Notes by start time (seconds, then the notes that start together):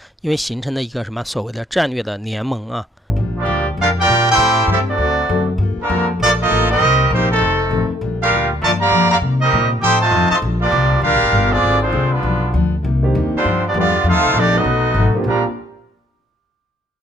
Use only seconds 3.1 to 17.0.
3.16 A#1 A#2 G3 D4 F4
3.36 F3 G3 D4
3.40 A#3 F4 G4 D5
3.46 D2 A#2 G3 D4
3.50 F4
3.77 F2 A#2 G3 D4 F4 G4 A#4
3.81 F5
3.98 G3 D4 F4 G4 A#4 D5 G5
4.08 A#2 G3 D4 F4
4.28 C4 E4 G4 A4 C5 G5
4.37 A2 G3 C4
4.42 E4
4.67 G2 A2 G3 C4 E4 A4
4.72 C4 E4 G4 E5
4.89 F#3 A3 C4 D4 F#4 A4 D5
4.98 D2 D3 A3 C4
5.02 F#4
5.29 F#2 D3 A3 C4 F#4
5.58 G2 G3 A#3 F4
5.63 A4
5.77 D3 F3 A#3, muted upright bass stroke
5.82 D4 A4 A#4
5.89 F2 G3 A#3 F4 A4
6.20 A#1 F3 G3 A#3 D4 F4 A4 D5
6.40 F3 A#3 D#4 F4 A4 D#5
6.50 A1 G3 A#3 F4 A4
6.70 G3 A#3 C4 D#4 G4 A#4 D#5
6.80 C2 C3 G3 A#3 D#4
7.11 A#1 C3 D#3 G3 A#3 C4 D#4 G4 C5
7.31 C3 D#3 A3 C4 D#4 A4
7.40 F1 F2 D#3 A3 C4
7.71 A1 F2 D#3 A3 C4
7.90 muted upright bass stroke
8.01 A#1 A#2 G3 D4 F4
8.21 G3 D4 F4 G4 A#4 F5
8.31 D2 A#2 G3 D4 F4
8.61 G2 F3 A3 A#3 F4 A#4 D5 A5
8.65 D4
8.80 D3 F3 A#3 G4 D5 F5 A#5
8.91 F2 G2 F3 A#3 D4
9.09 D3 F3 A#3 G4 D5 F5 A#5
9.21 C3 G3 A#3 D#4
9.39 G3 A#3 C4 D#4 G4 A#4 D#5
9.53 A#2 C3 G3 A#3 D#4
9.79 A2 F3 D#4 G4 A4 C5 G5
9.83 C4 D#4 A4
9.98 C3 D#3 A3 F4 C5 D#5 A5
10.11 F2 F3 C4 D#4 A4
10.28 C3 D#3 A3 F4 C5 D#5 A5, muted upright bass stroke
10.42 A#1 A#2 G3 D4
10.46 F4
10.60 F3 G3 A#3 D4 F4 G4 D5
10.72 C2 A#2 G3 D4 F4
11.01 D2 A#2 G3 D4 F4 G4 A#4 F5
11.06 D4 F4
11.13 A#1
11.23 G1
11.32 G1 A#2 G3 D4 F4
11.50 F3 G#3 C4 D4 F4 G#4 D5
11.62 G#1 D3 G#3 C4 F4
11.80 F3 G#3 C4 D4 F4 C5
11.92 C2 D3 G#3 C4 F4
12.10 D3 F3 G3 B3 D4 F4 B4
12.22 B1 G2 F3 B3 D4
12.52 D2 G2 F3 B3 D4
12.83 C2 C3 G3 A#3 D#4
13.03 D#3 A#3 C4 D4 G4
13.14 D#2 C3 G3 A#3 D#4
13.34 D3 F3 G3 C4 D4 F4 C5, muted upright bass stroke
13.44 G2 F3 B3 D4
13.65 F3 B3 D4 F4 G4 D5
13.74 E2 G2 F3 G3 A3 B3 D4 F4 G4
13.79 B3 F4 G4 D5
14.04 F2 D#3 A3 C4 F4
14.08 C4 D#4 A4 C5 F5
14.14 D#2
14.24 C2
14.34 A#1 F2 D#3 A3 C4 D4
14.38 A#3 D#4 G4 D5
14.55 F#3 A3 B3 C#4 D#4 F#4 A4 D#5
14.64 B1 B2 F#3 A3 D#4
14.94 G#1 B2 F#3 A3 D#4
15.14 A#3 C4 D4 F4 G4, muted upright bass stroke
15.24 A#1 A#2 F3 G3 A#3 C4 D4 G4 D5
15.28 F4 F5 A#5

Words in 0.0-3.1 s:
因为形成了一个什么所谓的战略的联盟啊。